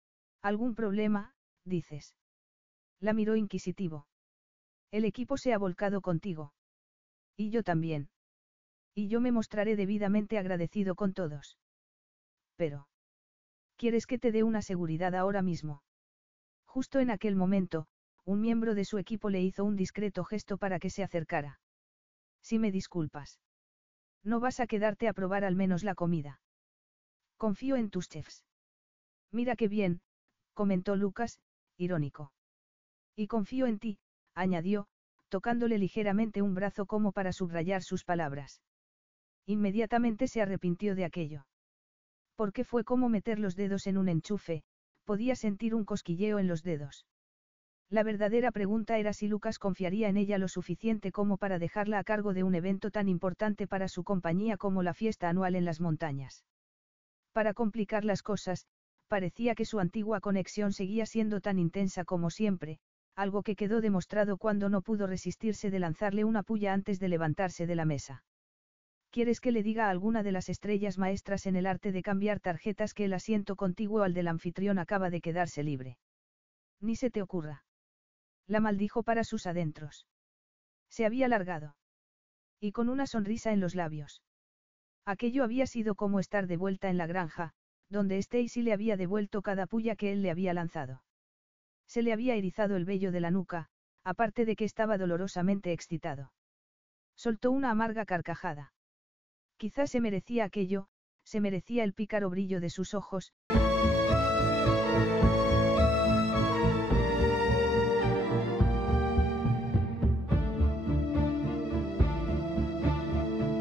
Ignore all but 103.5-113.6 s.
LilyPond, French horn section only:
\new Staff \with { instrumentName = "French horn section" } { \time 3/4 \key d \minor \tempo 4 = 107 cis''4 e''4 \tuplet 3/2 { cis''8 bes'8 a'8 } | cis''4 e''4 \tuplet 3/2 { cis''8 bes'8 a'8 } | bes'2 \tuplet 3/2 { g'8 e'8 f'8 } | g'2 r4 |
a4 d'4 \tuplet 3/2 { bes8 a8 g8 } | f2 a4 | }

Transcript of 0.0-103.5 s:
¿Algún problema, dices? La miró inquisitivo. El equipo se ha volcado contigo. Y yo también. Y yo me mostraré debidamente agradecido con todos. Pero. ¿Quieres que te dé una seguridad ahora mismo? Justo en aquel momento, un miembro de su equipo le hizo un discreto gesto para que se acercara. Si me disculpas. No vas a quedarte a probar al menos la comida. Confío en tus chefs. Mira qué bien, comentó Lucas, irónico. Y confío en ti, añadió, tocándole ligeramente un brazo como para subrayar sus palabras. Inmediatamente se arrepintió de aquello. Porque fue como meter los dedos en un enchufe, podía sentir un cosquilleo en los dedos. La verdadera pregunta era si Lucas confiaría en ella lo suficiente como para dejarla a cargo de un evento tan importante para su compañía como la fiesta anual en las montañas. Para complicar las cosas, parecía que su antigua conexión seguía siendo tan intensa como siempre, algo que quedó demostrado cuando no pudo resistirse de lanzarle una puya antes de levantarse de la mesa. ¿Quieres que le diga a alguna de las estrellas maestras en el arte de cambiar tarjetas que el asiento contiguo al del anfitrión acaba de quedarse libre? Ni se te ocurra. La maldijo para sus adentros. Se había largado. Y con una sonrisa en los labios. Aquello había sido como estar de vuelta en la granja, donde Stacy le había devuelto cada puya que él le había lanzado. Se le había erizado el vello de la nuca, aparte de que estaba dolorosamente excitado. Soltó una amarga carcajada. Quizás se merecía aquello, se merecía el pícaro brillo de sus ojos,